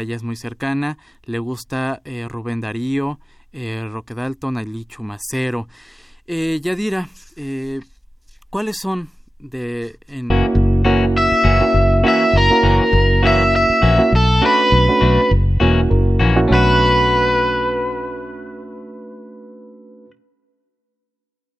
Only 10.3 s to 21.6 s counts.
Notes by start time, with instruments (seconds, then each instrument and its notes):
Already playing: fingered electric bass F#1, clean electric guitar E3 A#3 C#4 F#4, reed electric piano A#3 C#4 E4 F#4
10.55 fingered electric bass F#1
10.85 clean electric guitar E3 A#3 C#4 F#4, reed electric piano A#3 C#4 E4 F#4
11.18 overdriven electric guitar E5
11.32 muted fingered electric bass stroke
11.44 fingered electric bass F#1, clean electric guitar E3 A#3 C#4 F#4
11.61 reed electric piano A#3 C#4 E4 F#4
11.74 fingered electric bass F#1
12.04 clean electric guitar E3 A#3 C#4 F#4, reed electric piano A#3 C#4 E4 F#4
12.08 overdriven electric guitar E5
12.33 fingered electric bass F#1
12.37 overdriven electric guitar A#4
12.51 reed electric piano A#3 C#4 E4 F#4
12.63 fingered electric bass F#1, clean electric guitar E3 A#3 C#4 F#4
12.93 fingered electric bass F#1
13.22 clean electric guitar E3 A#3 C#4 F#4, reed electric piano A#3 C#4 E4 F#4
13.27 overdriven electric guitar E5
13.56 overdriven electric guitar E5
13.69 muted fingered electric bass stroke
13.82 fingered electric bass A#1, clean electric guitar E3 A#3 C#4 F#4
13.98 reed electric piano A#3 C#4 E4 F#4
14.12 fingered electric bass B1, overdriven electric guitar A4
14.42 reed electric piano A3 C#4 D4 F#4, clean electric guitar A3 D4 F#4
14.46 overdriven electric guitar B4
14.72 fingered electric bass B1
14.88 reed electric piano A3 C#4 D4 F#4
15.01 fingered electric bass B1, clean electric guitar A3 D4 F#4
15.31 fingered electric bass F#1
15.60 fingered electric bass E1, clean electric guitar E3 A#3 C#4 F#4, reed electric piano A#3 C#4 E4 F#4
15.90 fingered electric bass F#1, reed electric piano A#4
16.19 fingered electric bass A#1, clean electric guitar E3 A#3 C#4 F#4
16.36 reed electric piano A#3 C#4 E4 F#4
16.48 fingered electric bass B1, reed electric piano A3 C#4 D4 F#4, clean electric guitar A3
16.54 clean electric guitar F#4, overdriven electric guitar B4